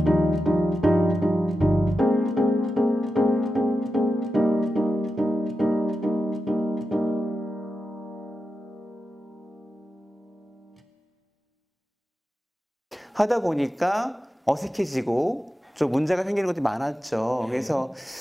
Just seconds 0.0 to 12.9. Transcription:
0, 0, Header, 1, 3, 480
1, 0, Start_track
1, 0, Key_signature, -3, "major"
1, 0, Tempo, 774194
1, 1231, Time_signature, 6, 3, 24, 8
1, 2199, Tempo, 811908
1, 3159, Tempo, 868307
1, 4119, Tempo, 906344
1, 7299, End_track
2, 0, Start_track
2, 0, Title_t, "Felt piano"
2, 0, Program_c, 0, 0
2, 35, Note_on_c, 0, 53, 59
2, 39, Note_on_c, 0, 55, 58
2, 40, Note_on_c, 0, 63, 73
2, 198, Note_off_c, 0, 53, 0
2, 200, Note_off_c, 0, 55, 0
2, 201, Note_off_c, 0, 63, 0
2, 282, Note_on_c, 0, 53, 60
2, 283, Note_on_c, 0, 55, 57
2, 285, Note_on_c, 0, 63, 62
2, 441, Note_off_c, 0, 53, 0
2, 441, Note_off_c, 0, 55, 0
2, 442, Note_off_c, 0, 63, 0
2, 515, Note_on_c, 0, 53, 75
2, 518, Note_on_c, 0, 55, 69
2, 519, Note_on_c, 0, 63, 83
2, 676, Note_off_c, 0, 53, 0
2, 678, Note_off_c, 0, 55, 0
2, 678, Note_off_c, 0, 63, 0
2, 753, Note_on_c, 0, 53, 54
2, 757, Note_on_c, 0, 55, 45
2, 757, Note_on_c, 0, 63, 58
2, 915, Note_off_c, 0, 53, 0
2, 917, Note_off_c, 0, 55, 0
2, 917, Note_off_c, 0, 63, 0
2, 995, Note_on_c, 0, 53, 55
2, 995, Note_on_c, 0, 55, 54
2, 998, Note_on_c, 0, 63, 65
2, 1155, Note_off_c, 0, 53, 0
2, 1155, Note_off_c, 0, 55, 0
2, 1157, Note_off_c, 0, 63, 0
2, 1231, Note_on_c, 0, 56, 68
2, 1234, Note_on_c, 0, 58, 61
2, 1236, Note_on_c, 0, 60, 77
2, 1393, Note_off_c, 0, 56, 0
2, 1395, Note_off_c, 0, 58, 0
2, 1395, Note_off_c, 0, 60, 0
2, 1467, Note_on_c, 0, 56, 62
2, 1470, Note_on_c, 0, 60, 66
2, 1472, Note_on_c, 0, 58, 54
2, 1631, Note_off_c, 0, 56, 0
2, 1633, Note_off_c, 0, 60, 0
2, 1634, Note_off_c, 0, 58, 0
2, 1713, Note_on_c, 0, 56, 55
2, 1713, Note_on_c, 0, 58, 55
2, 1716, Note_on_c, 0, 60, 57
2, 1875, Note_off_c, 0, 56, 0
2, 1876, Note_off_c, 0, 58, 0
2, 1877, Note_off_c, 0, 60, 0
2, 1956, Note_on_c, 0, 56, 71
2, 1957, Note_on_c, 0, 58, 60
2, 1962, Note_on_c, 0, 60, 69
2, 2119, Note_off_c, 0, 56, 0
2, 2120, Note_off_c, 0, 58, 0
2, 2123, Note_off_c, 0, 60, 0
2, 2201, Note_on_c, 0, 56, 55
2, 2201, Note_on_c, 0, 58, 43
2, 2203, Note_on_c, 0, 60, 60
2, 2358, Note_off_c, 0, 56, 0
2, 2358, Note_off_c, 0, 58, 0
2, 2359, Note_off_c, 0, 60, 0
2, 2431, Note_on_c, 0, 58, 49
2, 2433, Note_on_c, 0, 56, 54
2, 2434, Note_on_c, 0, 60, 61
2, 2593, Note_off_c, 0, 58, 0
2, 2594, Note_off_c, 0, 56, 0
2, 2594, Note_off_c, 0, 60, 0
2, 2668, Note_on_c, 0, 55, 67
2, 2672, Note_on_c, 0, 58, 60
2, 2672, Note_on_c, 0, 63, 71
2, 2832, Note_off_c, 0, 55, 0
2, 2834, Note_off_c, 0, 58, 0
2, 2834, Note_off_c, 0, 63, 0
2, 2912, Note_on_c, 0, 55, 54
2, 2914, Note_on_c, 0, 58, 49
2, 2916, Note_on_c, 0, 63, 55
2, 3078, Note_off_c, 0, 55, 0
2, 3079, Note_off_c, 0, 58, 0
2, 3080, Note_off_c, 0, 63, 0
2, 3160, Note_on_c, 0, 55, 50
2, 3162, Note_on_c, 0, 58, 45
2, 3166, Note_on_c, 0, 63, 58
2, 3316, Note_off_c, 0, 55, 0
2, 3317, Note_off_c, 0, 58, 0
2, 3319, Note_off_c, 0, 63, 0
2, 3392, Note_on_c, 0, 58, 53
2, 3393, Note_on_c, 0, 55, 59
2, 3397, Note_on_c, 0, 63, 65
2, 3551, Note_off_c, 0, 58, 0
2, 3552, Note_off_c, 0, 55, 0
2, 3554, Note_off_c, 0, 63, 0
2, 3630, Note_on_c, 0, 55, 42
2, 3633, Note_on_c, 0, 58, 44
2, 3635, Note_on_c, 0, 63, 54
2, 3793, Note_off_c, 0, 55, 0
2, 3794, Note_off_c, 0, 58, 0
2, 3795, Note_off_c, 0, 63, 0
2, 3876, Note_on_c, 0, 55, 48
2, 3876, Note_on_c, 0, 58, 43
2, 3879, Note_on_c, 0, 63, 53
2, 4040, Note_off_c, 0, 55, 0
2, 4040, Note_off_c, 0, 58, 0
2, 4041, Note_off_c, 0, 63, 0
2, 4120, Note_on_c, 0, 55, 53
2, 4124, Note_on_c, 0, 58, 49
2, 4126, Note_on_c, 0, 63, 55
2, 6142, Note_off_c, 0, 55, 0
2, 6146, Note_off_c, 0, 58, 0
2, 6147, Note_off_c, 0, 63, 0
2, 7299, End_track
3, 0, Start_track
3, 0, Title_t, "Picked electric bass"
3, 0, Program_c, 1, 34
3, 0, Note_on_c, 1, 39, 75
3, 491, Note_off_c, 1, 39, 0
3, 519, Note_on_c, 1, 43, 62
3, 969, Note_off_c, 1, 43, 0
3, 995, Note_on_c, 1, 31, 64
3, 1218, Note_off_c, 1, 31, 0
3, 7299, End_track
0, 0, End_of_file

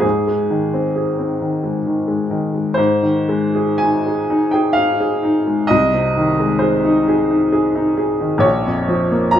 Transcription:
0, 0, Header, 1, 2, 480
1, 0, Start_track
1, 0, Key_signature, -4, "major"
1, 0, Tempo, 913242
1, 17, Time_signature, 3, 2, 24, 8
1, 1457, Tempo, 1039861
1, 1937, Tempo, 949367
1, 2897, Tempo, 907716
1, 4844, End_track
2, 0, Start_track
2, 0, Title_t, "Upright piano"
2, 0, Program_c, 0, 0
2, 0, Control_c, 0, 64, 127
2, 0, Note_on_c, 0, 44, 49
2, 0, Note_on_c, 0, 68, 58
2, 27, Control_c, 0, 64, 0
2, 135, Control_c, 0, 64, 127
2, 143, Note_on_c, 0, 56, 32
2, 264, Note_on_c, 0, 51, 39
2, 337, Note_off_c, 0, 56, 0
2, 387, Note_on_c, 0, 60, 34
2, 457, Note_off_c, 0, 51, 0
2, 495, Note_off_c, 0, 68, 0
2, 503, Note_on_c, 0, 68, 31
2, 578, Note_off_c, 0, 60, 0
2, 624, Note_on_c, 0, 60, 34
2, 695, Note_off_c, 0, 68, 0
2, 743, Note_on_c, 0, 51, 33
2, 814, Note_off_c, 0, 60, 0
2, 858, Note_on_c, 0, 56, 30
2, 931, Note_off_c, 0, 51, 0
2, 979, Note_on_c, 0, 51, 32
2, 1046, Note_off_c, 0, 56, 0
2, 1091, Note_on_c, 0, 56, 33
2, 1166, Note_off_c, 0, 51, 0
2, 1211, Note_on_c, 0, 51, 36
2, 1283, Note_off_c, 0, 56, 0
2, 1335, Note_on_c, 0, 56, 28
2, 1406, Note_off_c, 0, 51, 0
2, 1423, Note_off_c, 0, 44, 0
2, 1441, Note_on_c, 0, 72, 69
2, 1457, Note_on_c, 0, 44, 56
2, 1458, Note_off_c, 0, 56, 0
2, 1467, Control_c, 0, 64, 0
2, 1572, Control_c, 0, 64, 127
2, 1575, Note_on_c, 0, 51, 36
2, 1695, Note_on_c, 0, 56, 45
2, 1769, Note_off_c, 0, 51, 0
2, 1816, Note_on_c, 0, 68, 37
2, 1890, Note_off_c, 0, 56, 0
2, 1922, Note_on_c, 0, 80, 63
2, 1929, Note_off_c, 0, 72, 0
2, 1938, Note_on_c, 0, 63, 35
2, 2013, Note_off_c, 0, 68, 0
2, 2064, Note_on_c, 0, 68, 38
2, 2138, Note_off_c, 0, 63, 0
2, 2184, Note_on_c, 0, 63, 47
2, 2256, Note_off_c, 0, 68, 0
2, 2291, Note_on_c, 0, 79, 58
2, 2296, Note_off_c, 0, 80, 0
2, 2304, Note_on_c, 0, 68, 42
2, 2374, Note_off_c, 0, 63, 0
2, 2401, Note_on_c, 0, 77, 70
2, 2416, Note_off_c, 0, 79, 0
2, 2420, Note_on_c, 0, 63, 43
2, 2494, Note_off_c, 0, 68, 0
2, 2540, Note_on_c, 0, 68, 40
2, 2611, Note_off_c, 0, 63, 0
2, 2654, Note_on_c, 0, 63, 38
2, 2731, Note_off_c, 0, 68, 0
2, 2773, Note_on_c, 0, 56, 32
2, 2847, Note_off_c, 0, 63, 0
2, 2877, Note_off_c, 0, 44, 0
2, 2878, Note_on_c, 0, 75, 79
2, 2886, Note_off_c, 0, 77, 0
2, 2893, Note_on_c, 0, 36, 56
2, 2894, Note_off_c, 0, 56, 0
2, 2907, Control_c, 0, 64, 0
2, 2996, Control_c, 0, 64, 127
2, 3018, Note_on_c, 0, 48, 42
2, 3139, Note_on_c, 0, 51, 49
2, 3212, Note_off_c, 0, 48, 0
2, 3259, Note_on_c, 0, 56, 41
2, 3333, Note_off_c, 0, 51, 0
2, 3361, Note_on_c, 0, 72, 56
2, 3371, Note_off_c, 0, 75, 0
2, 3377, Note_on_c, 0, 68, 37
2, 3453, Note_off_c, 0, 56, 0
2, 3497, Note_on_c, 0, 63, 45
2, 3571, Note_off_c, 0, 68, 0
2, 3620, Note_on_c, 0, 68, 49
2, 3691, Note_off_c, 0, 63, 0
2, 3739, Note_on_c, 0, 63, 42
2, 3812, Note_off_c, 0, 68, 0
2, 3856, Note_on_c, 0, 68, 47
2, 3930, Note_off_c, 0, 63, 0
2, 3976, Note_on_c, 0, 63, 47
2, 4049, Note_off_c, 0, 68, 0
2, 4088, Note_off_c, 0, 72, 0
2, 4094, Note_on_c, 0, 68, 41
2, 4168, Note_off_c, 0, 63, 0
2, 4216, Note_on_c, 0, 51, 39
2, 4288, Note_off_c, 0, 68, 0
2, 4308, Note_on_c, 0, 34, 62
2, 4315, Note_off_c, 0, 36, 0
2, 4320, Note_on_c, 0, 73, 74
2, 4337, Note_off_c, 0, 51, 0
2, 4349, Control_c, 0, 64, 0
2, 4451, Control_c, 0, 64, 127
2, 4458, Note_on_c, 0, 41, 40
2, 4574, Note_on_c, 0, 53, 50
2, 4650, Note_off_c, 0, 41, 0
2, 4696, Note_on_c, 0, 58, 47
2, 4767, Note_off_c, 0, 53, 0
2, 4802, Note_on_c, 0, 82, 80
2, 4808, Note_off_c, 0, 73, 0
2, 4818, Note_on_c, 0, 65, 49
2, 4844, Note_off_c, 0, 34, 0
2, 4844, Note_off_c, 0, 58, 0
2, 4844, Note_off_c, 0, 65, 0
2, 4844, Note_off_c, 0, 82, 0
2, 4844, End_track
0, 0, End_of_file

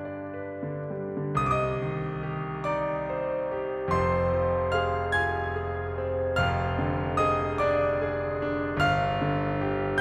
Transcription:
0, 0, Header, 1, 2, 480
1, 0, Start_track
1, 0, Key_signature, -3, "minor"
1, 0, Tempo, 1075269
1, 627, Time_signature, 6, 3, 24, 8
1, 627, Tempo, 843882
1, 2067, Tempo, 808625
1, 5671, End_track
2, 0, Start_track
2, 0, Title_t, "Grand piano"
2, 0, Program_c, 0, 0
2, 0, Control_c, 0, 64, 127
2, 0, Note_on_c, 0, 43, 61
2, 0, Note_on_c, 0, 50, 38
2, 0, Note_on_c, 0, 62, 46
2, 0, Note_on_c, 0, 71, 45
2, 0, Note_on_c, 0, 74, 47
2, 0, Note_on_c, 0, 79, 83
2, 23, Note_off_c, 0, 74, 0
2, 23, Note_on_c, 0, 74, 46
2, 101, Note_off_c, 0, 62, 0
2, 150, Note_off_c, 0, 71, 0
2, 150, Note_on_c, 0, 71, 43
2, 229, Note_off_c, 0, 74, 0
2, 280, Note_off_c, 0, 50, 0
2, 280, Note_on_c, 0, 50, 42
2, 355, Note_off_c, 0, 71, 0
2, 403, Note_off_c, 0, 79, 0
2, 403, Note_on_c, 0, 55, 41
2, 479, Note_off_c, 0, 50, 0
2, 522, Note_on_c, 0, 50, 44
2, 585, Note_off_c, 0, 55, 0
2, 595, Note_off_c, 0, 43, 0
2, 601, Note_on_c, 0, 36, 72
2, 611, Note_on_c, 0, 87, 102
2, 626, Note_off_c, 0, 50, 0
2, 637, Control_c, 0, 64, 0
2, 658, Note_off_c, 0, 87, 0
2, 660, Note_on_c, 0, 86, 81
2, 685, Note_on_c, 0, 87, 100
2, 692, Note_on_c, 0, 75, 70
2, 705, Note_off_c, 0, 86, 0
2, 745, Control_c, 0, 64, 127
2, 865, Note_on_c, 0, 51, 49
2, 1096, Note_on_c, 0, 67, 58
2, 1248, Note_off_c, 0, 51, 0
2, 1316, Note_off_c, 0, 75, 0
2, 1329, Note_on_c, 0, 86, 94
2, 1335, Note_off_c, 0, 87, 0
2, 1335, Note_on_c, 0, 74, 71
2, 1343, Note_on_c, 0, 63, 58
2, 1488, Note_off_c, 0, 67, 0
2, 1589, Note_on_c, 0, 72, 60
2, 1733, Note_off_c, 0, 63, 0
2, 1828, Note_on_c, 0, 67, 56
2, 1972, Note_off_c, 0, 72, 0
2, 2028, Note_off_c, 0, 36, 0
2, 2034, Note_on_c, 0, 41, 75
2, 2038, Note_off_c, 0, 74, 0
2, 2051, Note_on_c, 0, 84, 97
2, 2057, Note_on_c, 0, 29, 74
2, 2058, Note_off_c, 0, 86, 0
2, 2058, Note_on_c, 0, 72, 76
2, 2065, Note_off_c, 0, 67, 0
2, 2077, Control_c, 0, 64, 0
2, 2160, Control_c, 0, 64, 127
2, 2302, Note_on_c, 0, 53, 50
2, 2514, Note_off_c, 0, 72, 0
2, 2530, Note_on_c, 0, 89, 96
2, 2534, Note_on_c, 0, 77, 68
2, 2535, Note_off_c, 0, 84, 0
2, 2544, Note_on_c, 0, 68, 64
2, 2684, Note_off_c, 0, 53, 0
2, 2762, Note_off_c, 0, 77, 0
2, 2772, Note_on_c, 0, 92, 104
2, 2778, Note_off_c, 0, 89, 0
2, 2780, Note_on_c, 0, 80, 74
2, 2785, Note_on_c, 0, 65, 60
2, 2932, Note_off_c, 0, 68, 0
2, 3029, Note_on_c, 0, 68, 59
2, 3177, Note_off_c, 0, 65, 0
2, 3279, Note_on_c, 0, 60, 61
2, 3421, Note_off_c, 0, 68, 0
2, 3478, Note_off_c, 0, 41, 0
2, 3489, Note_off_c, 0, 29, 0
2, 3492, Note_off_c, 0, 80, 0
2, 3507, Note_on_c, 0, 89, 116
2, 3512, Note_off_c, 0, 92, 0
2, 3513, Note_on_c, 0, 77, 85
2, 3514, Note_on_c, 0, 29, 76
2, 3521, Note_off_c, 0, 60, 0
2, 3523, Note_on_c, 0, 41, 80
2, 3528, Control_c, 0, 64, 0
2, 3615, Control_c, 0, 64, 127
2, 3759, Note_on_c, 0, 50, 56
2, 3970, Note_off_c, 0, 77, 0
2, 3988, Note_on_c, 0, 87, 107
2, 3990, Note_off_c, 0, 89, 0
2, 3995, Note_on_c, 0, 75, 78
2, 4003, Note_on_c, 0, 68, 69
2, 4141, Note_off_c, 0, 50, 0
2, 4220, Note_off_c, 0, 75, 0
2, 4232, Note_on_c, 0, 86, 104
2, 4234, Note_off_c, 0, 87, 0
2, 4240, Note_on_c, 0, 74, 79
2, 4248, Note_on_c, 0, 62, 73
2, 4387, Note_off_c, 0, 68, 0
2, 4489, Note_on_c, 0, 68, 65
2, 4630, Note_off_c, 0, 62, 0
2, 4729, Note_on_c, 0, 62, 68
2, 4867, Note_off_c, 0, 68, 0
2, 4932, Note_off_c, 0, 29, 0
2, 4934, Note_on_c, 0, 31, 95
2, 4935, Note_off_c, 0, 74, 0
2, 4936, Note_off_c, 0, 41, 0
2, 4952, Note_on_c, 0, 89, 127
2, 4955, Note_off_c, 0, 86, 0
2, 4958, Note_on_c, 0, 77, 106
2, 4962, Note_off_c, 0, 62, 0
2, 4967, Control_c, 0, 64, 0
2, 5053, Control_c, 0, 64, 127
2, 5201, Note_on_c, 0, 50, 61
2, 5436, Note_on_c, 0, 67, 68
2, 5575, Note_off_c, 0, 50, 0
2, 5644, Note_off_c, 0, 77, 0
2, 5653, Note_on_c, 0, 91, 111
2, 5664, Note_off_c, 0, 89, 0
2, 5671, Note_off_c, 0, 31, 0
2, 5671, Note_off_c, 0, 67, 0
2, 5671, Note_off_c, 0, 91, 0
2, 5671, End_track
0, 0, End_of_file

